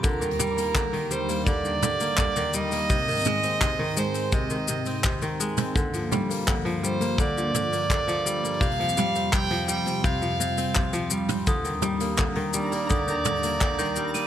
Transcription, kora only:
X:1
M:4/4
L:1/16
Q:1/4=84
K:Eb
V:1 name="Kora" clef=bass
D, E, G, B, D, E, G, B, D, E, D, B, D, E, G, B, | C, E, A, C C, E, A, C C, E, C, C C, E, A, C | D, F, G, B, D, F, G, B, D, F, D, B, D, F, G, B, | C, F, G, C C, F, G, C C, F, C, C C, F, G, C |
D, E, G, B, D, E, G, B, D, E, D, B, D, E, G, B, |]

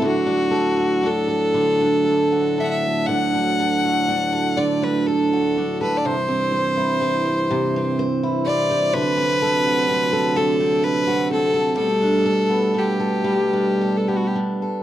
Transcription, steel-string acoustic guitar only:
X:1
M:3/4
L:1/16
Q:1/4=61
K:Dmix
V:1 name="Steel-string acoustic guitar"
D, D A F D A D, D A F D A | D, D A F D A D, D A F D A | C, C c E C c C, C c E C c | D, C A F C A D, C A F C A |
G, D A B, D A G, D A B, D A |]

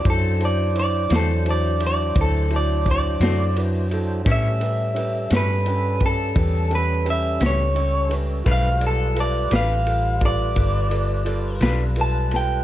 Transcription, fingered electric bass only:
X:1
M:12/8
L:1/8
Q:3/8=57
K:Ador
V:1 name="Fingered electric bass" clef=bass
F,,3 E,,3 D,,3 F,,3 | A,,3 G,,3 E,,3 ^C,,3 | B,,,3 A,,,3 G,,,3 B,,,3 |]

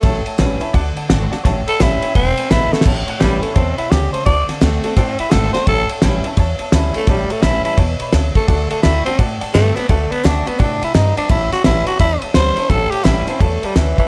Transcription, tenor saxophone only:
X:1
M:4/4
L:1/8
Q:"Swing" 1/4=170
K:Amix
V:1 name="Tenor saxophone"
A, z6 z | z A E2 =C2 E A, | z2 G, A, =C E G =c | d z A, A, =C E A =c |
A z6 A, | G, A, E E z3 A, | A, A, E =C z2 A, B, | A, B, D B, D E ^D =D |
E F E F E z =c2 | A G E =C A, G, E, E, |]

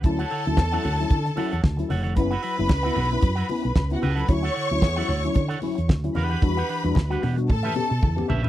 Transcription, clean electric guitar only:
X:1
M:4/4
L:1/16
Q:"Swing 16ths" 1/4=113
K:D
V:1 name="Clean electric guitar"
z [EAcf] [EAcf] z2 [EAcf] [EAcf] z3 [EAcf] [EAcf] z2 [EAcf] [EAcf] | z [EFBf] [EFBf] z2 [EFBf] [EFBf] z2 [EFBf] z4 [EFBf] [EFBf] | z [EAcf] [EAcf] z2 [EAcf] [EAcf] z2 [EAcf] z4 [DGBf] [DGBf] | z [DGBf] [DGBf] z2 [DGBf] [DGBf] z2 [CGBe] z4 [CGBe] [CGBe] |]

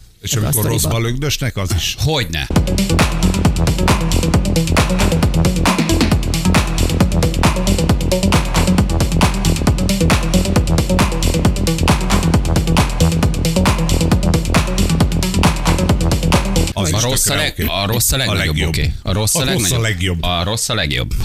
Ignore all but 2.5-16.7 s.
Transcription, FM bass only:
X:1
M:4/4
L:1/16
Q:1/4=135
K:Em
V:1 name="FM bass" clef=bass
z E,,, z E,,, z2 E,,, E,,, z E,, z E,,, z2 E,,, D,,, | z E,,, z E,,, z2 E,,, E,,, z E,, z E,,, z2 E,,, E,,, | z E,,, z E,,, z2 E,,, E,,, z E,, z E,,, z2 E,,, D,,, | z E,,, z E,,, z2 E,,, E,,, z E,, z E,,, z2 E,,, D,,, |
z E,,, z E,,, z2 E,,, E,,, z E,, z E,,, z2 E,,, D,,, | z E,,, z E,,, z2 E,,, E,,, z E,, z E,,, z2 E,, E,,, | z E,,, z E,,, z2 E,,, E,,, z E,, z E,,, z2 E,,, D,,, | z E,,, z E,,, z2 E,,, E,,, z E,, z E,,, z2 E,,, D,,, |]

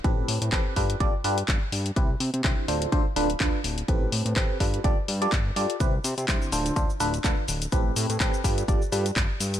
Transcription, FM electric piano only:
X:1
M:4/4
L:1/16
Q:"Swing 16ths" 1/4=125
K:Gmix
V:1 name="FM electric piano"
[A,,CGAB]4 [CGAB]2 [G,FGAB]2 [G,FGAd] z [G,FGAB] z4 z | [C,CEGB] z3 [D,CEGc]2 [D,DFAc]2 [D,DFAc] z [D,DFAB] z [D,DFAB]2 z2 | [A,,CGAB]4 [CGAB]2 [G,FGAB]2 [G,FGAd] z2 [G,FGAd] z2 [FGAd]2 | [C,CEGB] z3 [D,CEGc]2 [D,DFAc]2 [D,DFAc] z [D,DFAB] z [D,DFAB]2 z2 |
[A,,CGAB]4 [CGAB]2 [G,FGAB]2 [G,FGAd] z [G,FGAB] z4 z |]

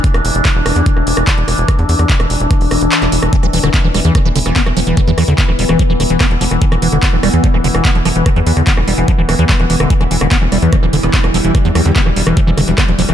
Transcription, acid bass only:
X:1
M:4/4
L:1/16
Q:1/4=146
K:Em
V:1 name="Acid bass" clef=bass
z16 | z16 | E, E, E, D, B, E, G, E, =F, E, D, E, B, F, F, E, | E, E, E, D, B, E, G, E, =F, E, D, E, B, F, F, E, |
E, E, E, D, B, E, G, E, =F, E, D, E, B, F, F, E, | z E, E, D, B, E, G, E, =F, E, E, E, G, E, E, D, | E, E, E, D, B, E, G, E, =F, E, D, E, B, F, F, E, | E, E, E, D, B, E, G, E, =F, E, D, E, B, F, F, E, |]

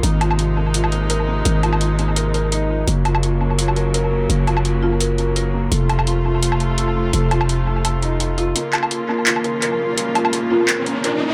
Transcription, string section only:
X:1
M:4/4
L:1/8
Q:"Swing 16ths" 1/4=169
K:Bbm
V:1 name="String section" clef=bass
[C,A,E]8- | [C,A,E]8 | [D,G,B,]8- | [D,G,B,]8 |
[C,=A,F]8- | [C,=A,F]8 | [D,B,F]8- | [D,B,F]8 |]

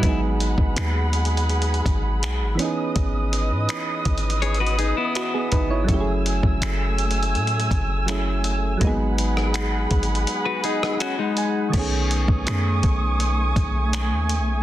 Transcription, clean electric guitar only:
X:1
M:4/4
L:1/16
Q:1/4=82
K:Bmix
V:1 name="Clean electric guitar"
[B,E] z12 z3 | z8 [Gc] [FB] [DG] [B,E]4- [B,E] | z16 | z8 z [FB] [DG]2 [CF] [G,D]3 |
z16 |]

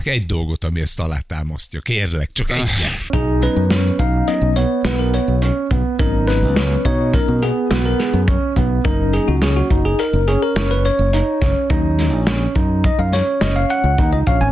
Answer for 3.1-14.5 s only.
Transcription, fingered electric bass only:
X:1
M:5/4
L:1/16
Q:1/4=105
K:Blyd
V:1 name="Fingered electric bass" clef=bass
B,,,3 F,,3 B,,,2 z B,,,2 z B,,,3 B,,,2 z B,,, z | G,,,3 C,,3 B,,3 B,,2 z B,,,2 z F,,2 z B,,,2 | F,,,3 C,,3 F,,,2 z F,,,2 z F,,,3 F,,,2 z F,,, z | D,,3 A,,,3 F,,3 F,,2 z F,,,2 z C,, D,, C,, A,,, G,,, |]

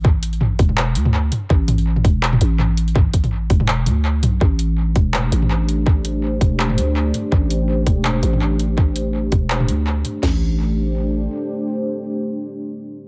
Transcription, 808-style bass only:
X:1
M:4/4
L:1/8
Q:"Swing 16ths" 1/4=165
K:Am
V:1 name="808-style bass" clef=bass
A,,,3 E,,,2 D,,2 z | A,,,3 E,,,2 A,,,3- | A,,,3 E,,,2 D,,2 B,,, | A,,,3 E,,,2 A,,,3- |
A,,,3 E,,,2 D,,2 z | A,,,3 E,,,2 A,,,3- | A,,,3 E,,,2 D,,2 z | A,,,6 z2 |
z8 |]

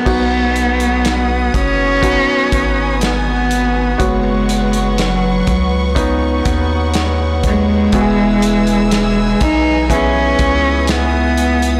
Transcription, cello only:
X:1
M:4/4
L:1/8
Q:1/4=61
K:B
V:1 name="Cello"
B,3 C3 B,2 | G,2 F,2 z3 G,- | G,3 D C2 B,2 |]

